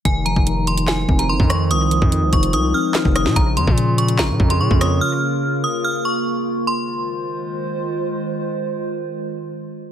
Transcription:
<<
  \new Staff \with { instrumentName = "Synth bell" } { \time 4/4 \key f \minor \tempo 4 = 145 aes''8 bes''4 c'''8 aes''8. bes''16 c'''8 des'''8 | ees'''4. des'''8 ees'''8 f'''4 ees'''8 | bes''8 c'''4 des'''8 bes''8. c'''16 des'''8 ees'''8 | f'''4. ees'''8 f'''8 des'''4. |
c'''2. r4 | r1 | }
  \new Staff \with { instrumentName = "Ambient pad" } { \time 4/4 \key f \minor <ees aes f' c''>1~ | <ees aes f' c''>1 | <des bes f' bes'>1~ | <des bes f' bes'>1 |
<ees aes f' c''>1~ | <ees aes f' c''>1 | }
  \new Staff \with { instrumentName = "Tine electric piano" } { \clef bass \time 4/4 \key f \minor ees8 f8 ees4 ees8 c'8 ees4 | ees8 f8 ees4 ees8 c'8 ees8 ees'8 | des8 f8 des4 des8 des'8 des8 des''8~ | des''2 r2 |
r1 | r1 | }
  \new Staff \with { instrumentName = "808-style bass" } { \clef bass \time 4/4 \key f \minor f,,8. f,,4.~ f,,16 f,,8 g,,16 f,8. | c,8. f,8 c,16 f,,8 c,8 r8. f,,8 c16 | bes,,8 f,16 bes,4~ bes,16 aes,,16 bes,16 f,8 bes,16 f,8. | r1 |
r1 | r1 | }
  \new DrumStaff \with { instrumentName = "Drums" } \drummode { \time 4/4 <hh bd>8 hh16 bd16 hh8 hh16 hh16 <hc sn>8 bd16 hh16 r16 bd16 <hh ss>8 | hh8 hh16 bd16 hh8 <hh bd>16 hh16 hh4 <hc sn>16 bd16 <hh ss>16 sn16 | <hh bd>8 hh16 bd16 hh8 hh16 hh16 <hc sn>8 bd16 hh16 r16 bd16 <hh ss>8 | r4 r4 r4 r4 |
r4 r4 r4 r4 | r4 r4 r4 r4 | }
>>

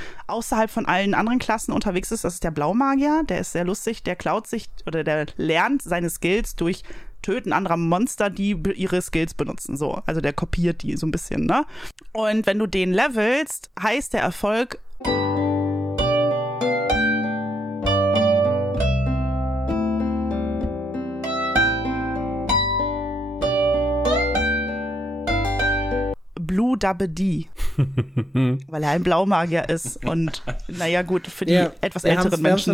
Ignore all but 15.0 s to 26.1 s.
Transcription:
<<
  \new Staff \with { instrumentName = "Mandolin" } { \time 12/8 \key g \major \tempo 4. = 65 b''4. d''4 f''8 g''4. d''8 d''4 | e''2 r2 e''8 g''4 r8 | b''4. d''4 f''8 g''4. f''8 g''4 | }
  \new Staff \with { instrumentName = "Steel-string acoustic guitar" } { \time 12/8 \key g \major << { <d b d' g'>8 d'4 g'8 d'8 b4 d'2~ d'8 | r8 c'4 e'8 c'8 g4 c'4 e'8 c'8 g8~ | g8 d'4 g'8 d'8 b4 d'4 e'16 g'16 d'8 b8 | } \\ { g,4 r8 g,4 r8 g,4 r8 g,8 a,8 b,8 | c4 r8 c4 r8 c4 r8 c4 r8 | g,4 r8 g,4 r8 g,4 r8 g,4 r8 | } >> }
  \new Staff \with { instrumentName = "Upright bass" } { \clef bass \time 12/8 \key g \major g,4. b,4. a,4. g,4. | c,4. d,4. e,4. a,,4. | g,,4. b,,4. d,4. g,,4. | }
>>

